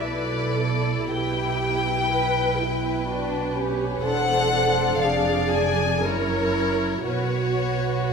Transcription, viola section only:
0.02 B4
0.55 A4
1.11 G4
2.12 B4
2.60 E4
3.08 F#4
3.56 G4
4.03 A4
5.02 G#4
6.02 A#4
7.08 F#4

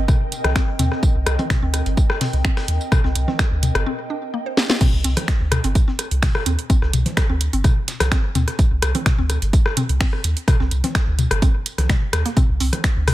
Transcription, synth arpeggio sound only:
0.56 C4
0.79 C4
1.39 C4
1.62 C4
2.21 C4
2.45 C4
3.04 C4
3.28 C4
3.86 C4
4.10 D4
4.34 A#3
4.46 C5
4.70 C4
4.81 C4
5.05 C4
5.64 C4
5.88 C4
6.46 C4
6.70 C4
7.30 C4
7.53 C4
8.12 C4
8.35 C4
8.95 C4
9.18 C4
9.77 C4
10.00 C4
10.60 C4
10.84 C4
11.42 C4
11.89 G3
12.26 A#3
12.37 C4
12.60 C4

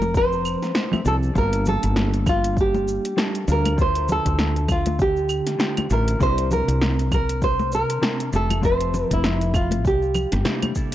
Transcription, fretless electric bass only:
Already playing: F1
1.06 C2
1.35 G1
1.84 G1
3.48 D2
4.26 D2
5.91 A1
6.20 C2
6.68 C2
8.33 F1
9.11 F1
9.84 C2
10.33 G1

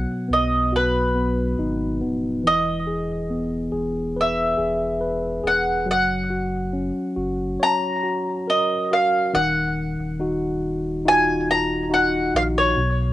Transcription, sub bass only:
0.30 B1
1.58 G#1
2.02 C#1
2.44 E1
3.73 E1
4.58 E1
5.44 E1
5.87 F#1
7.17 F#1
9.35 D#1
9.99 D#1
12.34 A#1
12.77 B1

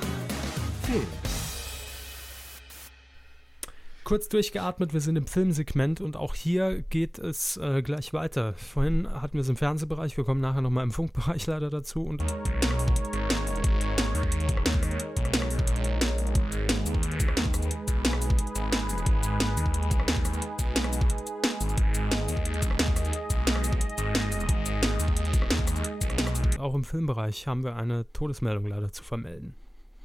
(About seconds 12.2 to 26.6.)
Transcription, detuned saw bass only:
12.45 B1
13.13 G#1
13.64 G#1
14.15 D#2
14.66 D#2
15.17 B1
15.67 A#1
16.35 G#1
16.86 D#2
17.37 D#2
17.88 B1
18.55 G#1
19.06 G#1
19.57 D#2
20.08 D#2
20.59 B1
21.61 G#1
21.77 G#1
22.28 D#2
22.79 D#2
23.30 B1
23.98 G#1
24.49 G#1
25.00 D#2
25.50 D#2
26.01 B1
26.52 A#1

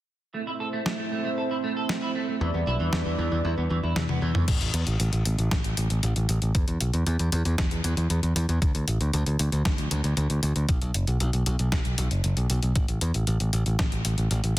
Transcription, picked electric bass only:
2.41 E2
2.54 E2
2.67 B1
2.80 E2
2.93 E2
3.06 E2
3.18 E2
3.32 E2
3.45 E2
3.58 E2
3.70 E2
3.83 E2
3.96 E2
4.09 E2
4.22 E2
4.35 E2
4.48 A1
4.61 A1
4.74 E2
4.87 A1
5.00 A1
5.13 A1
5.25 A1
5.38 A1
5.64 A1
5.77 A1
5.90 A1
6.03 A1
6.16 A1
6.29 A1
6.42 A1
6.55 E2
6.68 E2
6.81 B1
6.94 E2
7.07 E2
7.20 E2
7.32 E2
7.45 E2
7.58 E2
7.71 E2
7.84 E2
7.97 E2
8.10 E2
8.23 E2
8.36 E2
8.49 E2
8.62 D2
8.75 D2
8.88 A1
9.01 D2
9.14 D2
9.26 D2
9.39 D2
9.52 D2
9.78 D2
9.91 D2
10.04 D2
10.17 D2
10.30 D2
10.43 D2
10.56 D2
10.69 B1
10.82 B1
10.95 F#1
11.08 B1
11.20 B1
11.33 B1
11.46 B1
11.59 B1
11.85 B1
11.98 B1
12.11 F#1
12.24 F#1
12.37 B1
12.50 B1
12.63 B1
12.76 A1
12.89 A1
13.02 E2
13.14 A1
13.27 A1
13.40 A1
13.53 A1
13.66 A1
13.92 A1
14.05 A1
14.18 A1
14.31 A1
14.44 A1

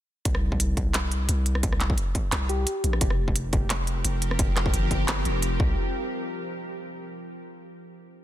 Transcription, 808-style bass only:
0.25 C2
1.29 C2
2.32 C2
2.84 A#1
3.01 F1
4.04 F1
4.74 G1
5.25 F1
5.60 C2

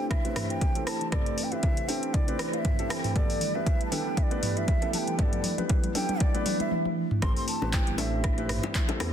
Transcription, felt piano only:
0.25 C4 G4 B4
0.75 C4 G4 A4
1.12 C4 G4 A4
1.52 C4 G4 B4
1.88 C4 G4 A4
2.28 C4 G4 B4
2.79 C4 G4 A4
3.16 B3 G4 A4
3.55 B3 G4 B4
3.92 B3 G4 A4
4.31 B3 G4 B4
4.82 B3 G4 A4
5.19 B3 G4 A4
5.58 B3 G4 B4
5.95 B3 G4 A4
6.34 B3 G4 B4
7.22 C4 G4 A4
7.62 C4 G4 B4
7.98 C4 G4 A4
8.38 C4 G4 B4
8.89 C4 G4 A4

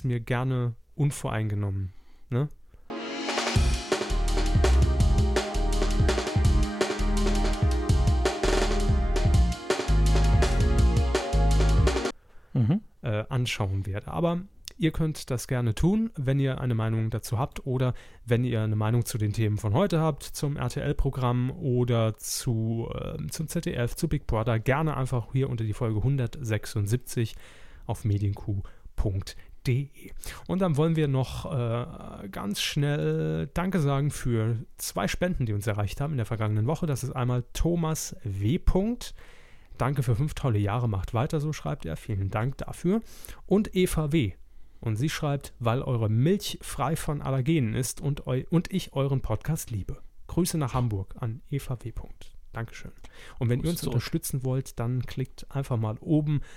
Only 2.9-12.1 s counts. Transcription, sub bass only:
3.56 F1
4.10 D#1
4.64 C2
5.00 F1
5.54 D#1
6.45 F1
6.99 D#1
7.89 F1
8.44 D#1
8.98 D#1
9.34 A#1
9.88 G#1
10.42 F1
10.79 A#1
11.33 G#1

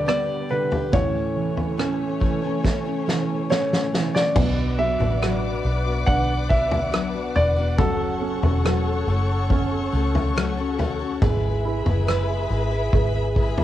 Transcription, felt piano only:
Already playing: G2 D3 B3 D4
0.07 B3
0.51 D3
0.92 A2
1.36 E3
1.79 C#4
2.21 E3
2.64 A3
3.07 E3
3.50 A3 C#5
3.93 E3
4.36 B2
4.79 F#3
5.22 F#4
6.08 D4
7.79 F#3
8.21 C#4
8.65 F#4
9.50 C#4
11.22 G#3
11.65 E4
12.08 B4
12.93 G#4

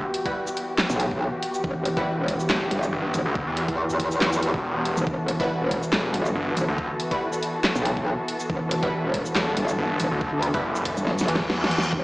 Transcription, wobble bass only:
0.90 B1
1.64 E1
2.07 E1
2.71 G1
3.14 E1
3.68 E2
3.90 E2
4.97 E1
5.07 E1
5.50 E1
6.14 G1
6.57 E1
7.76 B1
8.50 E1
8.93 E1
9.57 G1
10.00 E1
10.33 D2
10.97 G1
11.93 E1

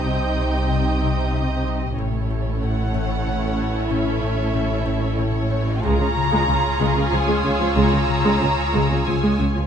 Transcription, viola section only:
Already playing: C4 D#4
1.97 C#4 E4
5.84 G#3 F4
6.00 C#3
6.32 G#3
6.48 C#3
6.80 G#3
6.96 C#3
7.11 F3
7.27 G#3
7.43 C#3
7.59 F3
7.75 G#3
7.92 C#3
8.24 G#3
8.40 C#3
8.73 G#3
8.90 C#3
9.06 F3
9.23 G#3
9.39 C#3
9.55 F3

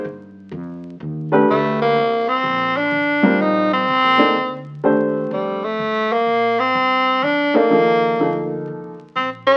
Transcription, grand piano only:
1.32 A3 D4 G4 B4
3.23 G3 C4 F4 A#4
4.18 A#3 D#4 A4 D5
4.84 A3 D4 G4 C5
7.54 A#3 D#4 A4 D5
7.70 F3 A#3 D#4 A4
8.19 F3 A#3 D#4 A4

